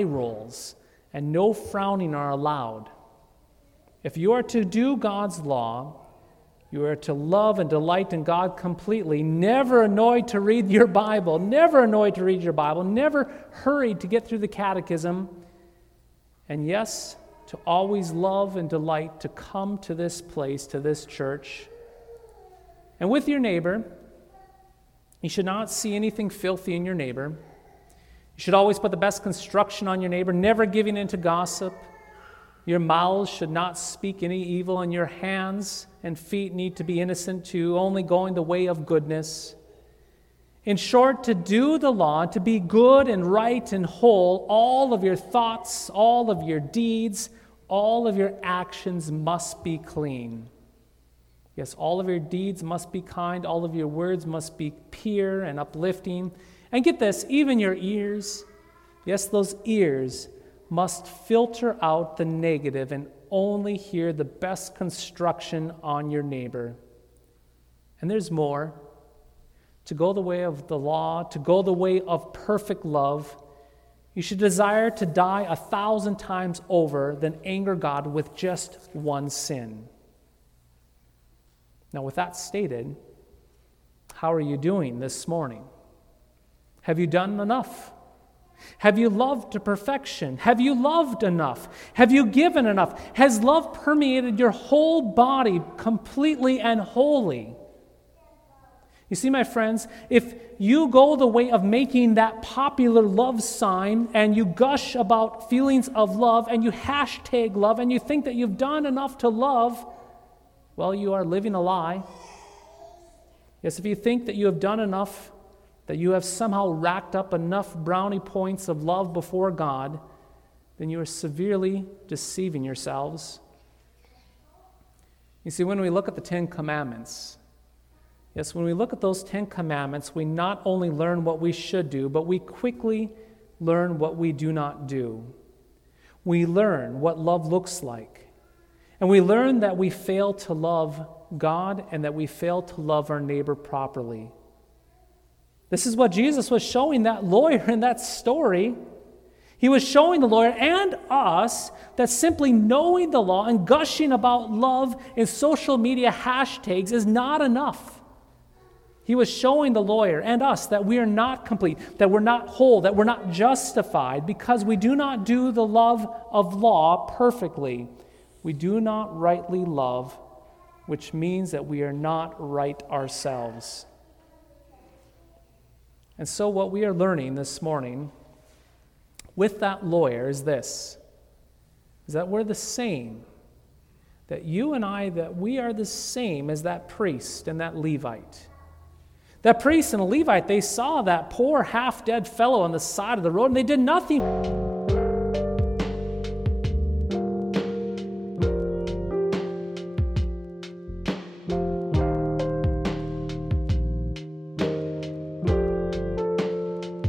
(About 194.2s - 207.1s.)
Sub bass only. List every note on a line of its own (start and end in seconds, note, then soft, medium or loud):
194.20 194.41 F#1 loud
194.46 194.68 G#1 loud
194.89 196.42 G1 loud
196.65 197.05 D2 medium
198.43 198.82 F1 loud
198.86 199.09 G1 loud
200.88 201.05 F1 medium
201.51 201.74 F1 loud
201.95 203.48 D#1 loud
203.70 204.11 A#1 medium
205.48 205.88 F1 loud
205.94 206.15 G1 medium